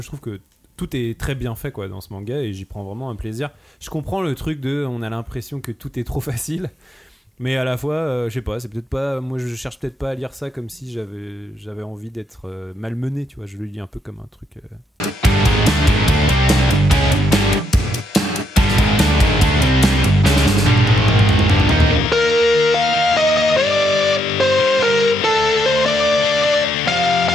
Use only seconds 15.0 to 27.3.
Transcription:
15.04 ride
15.25 G1 G2 D3 G3, kick, ride
15.45 G#1 G#2 D#3 G#3, kick, ride
15.66 D2 D3 A3 D4, snare, ride
15.87 G#1 G#2 D#3 G#3, kick, ride
16.08 D2 D3 A3 D4, kick, ride
16.29 C2 C3 G3 C4, ride
16.49 snare, ride
16.69 G1 G2 D3, ride
16.91 C#2 C#3 G#3 C#4, kick, ride
17.11 G1 G2 D3, ride
17.31 G1 G2 D3 G3, snare, ride
17.53 ride
17.73 kick, ride
17.94 ride
18.15 snare, ride
18.36 ride
18.56 G1 G2 D3 G3, kick, ride
18.69 snare
18.77 G#1 G#2 D#3 G#3, kick, ride
18.99 D2 D3 A3 D4, snare, ride
19.20 G#1 G#2 D#3 G#3, kick, ride
19.41 D2 D3 A3 D4, kick, ride
19.62 C2 C3 G3 C4, ride
19.83 snare, ride
20.04 G1 G2 D3, ride
20.24 C#2 C#3 G#3 C#4, snare
20.36 snare
20.45 G1 G2 D3, snare
20.57 snare
20.66 G1 G2 D3 G3, high tom
20.78 high tom
20.87 G#1 G#2 D#3 G#3, high tom
20.98 mid tom
21.08 mid tom
21.19 mid tom
21.29 mid tom
21.39 mid tom
21.50 G1 G2 D3 G3, mid tom
21.60 floor tom
21.69 D#2 D#3 A#3 D#4, floor tom
21.80 floor tom
21.90 D#3 A#3 D#4
22.12 A#4
22.74 F5
22.93 D#3 A#3 D#4
23.14 D#3 A#3 D#4 D#5
23.37 D#5
23.55 G2 D3 G3 D5
24.40 C5
24.58 G2 D3 G3
24.79 G2 D3 G3 A#4
25.21 D3 A3 D4 A4
25.66 C5
25.86 D5
26.23 D3 A3 D4
26.44 D3 A3 D4
26.85 F2 C3 F3 F5
27.28 F5

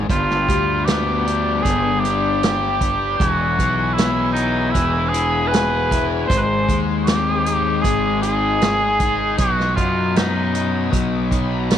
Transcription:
0.09 G1 G2 F4 D5 G5 B5, kick, closed hi-hat
0.30 snare
0.49 D2 G3, kick, closed hi-hat
0.85 B3 G4, snare, closed hi-hat
1.26 D4, closed hi-hat
1.62 G1 G3 G#4, kick, closed hi-hat
2.00 G4
2.05 D4, closed hi-hat
2.43 G4, snare, closed hi-hat
2.81 D4, kick, closed hi-hat
3.17 E1 E2 G4 G#5, kick, closed hi-hat
3.21 G#4 B5
3.28 F#4
3.59 B1 E3, kick, closed hi-hat
3.93 E4
3.98 B3, snare, closed hi-hat
4.32 D#4 E4
4.36 closed hi-hat
4.71 E3 E4
4.75 E1, kick, closed hi-hat
5.09 G#4
5.14 E4, closed hi-hat
5.47 B4
5.52 G#4, snare, closed hi-hat
5.91 E4, kick, closed hi-hat
6.27 G#1 G#2 G#3 C5 D#5 C6, kick, closed hi-hat
6.37 B4 C5
6.69 D#2 G#3, kick, closed hi-hat
7.04 G4, closed hi-hat
7.08 C4, snare
7.46 D#4, closed hi-hat
7.82 G#1 G#3 G#4, kick, closed hi-hat
8.22 D#4 G#4, closed hi-hat
8.62 G#4, snare, closed hi-hat
9.00 D#4, kick, closed hi-hat
9.38 B1 B2 F#3 F#4 B5, kick, closed hi-hat
9.60 snare
9.76 F#2 F#3 F4, kick, closed hi-hat
10.16 B3 D#4, snare, closed hi-hat
10.55 D#4, closed hi-hat
10.91 B1 F#3, kick, closed hi-hat
11.31 D#4, kick, closed hi-hat
11.70 F#4, snare, closed hi-hat

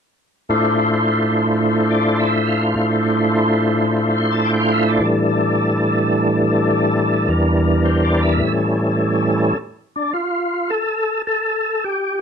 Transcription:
0.49 A2 A3 D4 E4 F4 C5
1.91 D5
2.19 E5
2.47 F5
2.75 A2 A3 D4 E4 F4 C5
4.17 C6
4.32 A5
4.45 G5
4.60 F5
4.74 E5
4.88 D5
5.00 A2 E3 G3 D4
5.05 A4
7.28 E2 E3 G3 D4 A#4
7.85 C5
8.04 D5
8.23 E5
8.36 A2 E3
8.42 G3 C#4
8.47 A4
9.96 D4
10.13 F4
10.70 A4
11.27 A4
11.84 G4

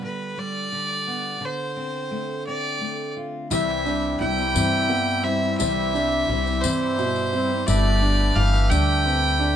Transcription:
Already playing: G3
0.02 D3 B4
0.38 G3 D5
0.72 D3
1.07 B3
1.41 D3 C5
1.76 C4
2.11 A3
2.46 C4 D5
2.81 A3
3.17 F4
3.50 C2 C3 E3 G3 C4 E4 G4 C5 E5, tambourine
3.84 G3 C4 D4 E4 C5, tambourine
4.19 C2 G3 C4 E4 C5 G5
4.37 G3 C4 E4 C5, tambourine
4.54 G2 C3 E3 G3 C4 E4 C5, tambourine
4.89 G3 B3 C4 E4, tambourine
5.08 tambourine
5.23 G3 C4 E4 E5
5.27 C5
5.42 G3 C4 E4 C5
5.57 C2 C3 E3 G3 C4 E4 C5 E5, tambourine
5.61 E4 C5
5.94 G3 C4 D4 E4 C5, tambourine
6.28 C2 G3 C4 E4 C5
6.46 G3 C4 E4 C5, tambourine
6.61 G2 C3 E3 C4 C5, tambourine
6.65 G3 C4 E4 C5
6.98 B2 G3 E4 C5, tambourine
7.16 tambourine
7.33 G3 C4 E4
7.37 C5
7.50 G3 C4 E4 C5
7.66 G1 G2 G3 A3 B3 D4 E4 G4 A4 B4 D5, tambourine
8.01 A3 D4 G4 B4
8.36 G1 E3 A3 D4 G4 B4 F5
8.54 D4 G4 B4, tambourine
8.69 D2 G3 A3 D4 G4 B4 G5, tambourine
9.05 A3 C4 D4 G4 B4, tambourine
9.24 tambourine
9.39 A3 D4 G4 B4

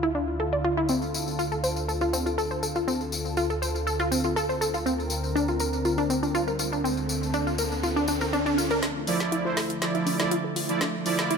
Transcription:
Already playing: D2 D3 E4 F4
0.03 E4
0.15 D4
0.40 A4
0.53 D5
0.65 F4
0.77 E4
0.89 D2 C4 A4, tambourine
1.02 tambourine
1.14 tambourine
1.28 tambourine
1.39 F4, tambourine
1.52 A4, tambourine
1.64 C5, tambourine
1.76 tambourine
1.88 A4, tambourine
2.01 F4, tambourine
2.13 C4, tambourine
2.26 F4, tambourine
2.38 A4, tambourine
2.51 C5, tambourine
2.63 A4, tambourine
2.76 F4, tambourine
2.88 C4, tambourine
3.01 tambourine
3.12 tambourine
3.25 tambourine
3.37 F4, tambourine
3.50 A4, tambourine
3.62 C5, tambourine
3.76 tambourine
3.87 A4, tambourine
3.99 F4, tambourine
4.12 C4, tambourine
4.24 F4, tambourine
4.36 A4, tambourine
4.49 C5, tambourine
4.61 A4, tambourine
4.74 F4, tambourine
4.86 D3 C4 A#4, tambourine, riser
5.00 tambourine
5.10 tambourine
5.24 tambourine
5.36 D4, tambourine
5.48 F4, tambourine
5.60 A#4, tambourine
5.73 tambourine
5.85 F4, tambourine
5.98 D4, tambourine
6.10 C4, tambourine
6.23 D4, tambourine
6.35 F4, tambourine
6.48 A#4, tambourine
6.59 F4, tambourine
6.72 D4, tambourine
6.84 C4 A4, tambourine
6.97 tambourine
7.09 tambourine
7.23 tambourine
7.34 D4, tambourine
7.47 F4, tambourine
7.58 A#4, tambourine
7.72 tambourine
7.83 F4, tambourine
7.96 D4, tambourine
8.08 D4, tambourine
8.21 A#4, tambourine
8.33 D4, tambourine
8.46 D4, tambourine
8.58 F4, tambourine
8.71 A#4, tambourine
8.83 D3 F3 A3 D4 E4, snare, closed hi-hat, riser
9.07 D2 F3 E4 D5, open hi-hat
9.20 snare, closed hi-hat
9.32 E4, closed hi-hat
9.45 F3 E4 F4 C5
9.57 D2 A4, snare, open hi-hat
9.70 closed hi-hat
9.82 F3 E4 F4 D5, snare, closed hi-hat
9.95 E4, closed hi-hat
10.07 D2 D4, open hi-hat
10.20 F3 E4 D5, snare, closed hi-hat
10.31 F4, closed hi-hat
10.44 A4
10.56 D2 F4, open hi-hat
10.69 F3 E4 D5, closed hi-hat
10.81 D4, snare, closed hi-hat
11.06 D2 F3 E4 D5, open hi-hat
11.19 snare, closed hi-hat
11.31 E4, closed hi-hat

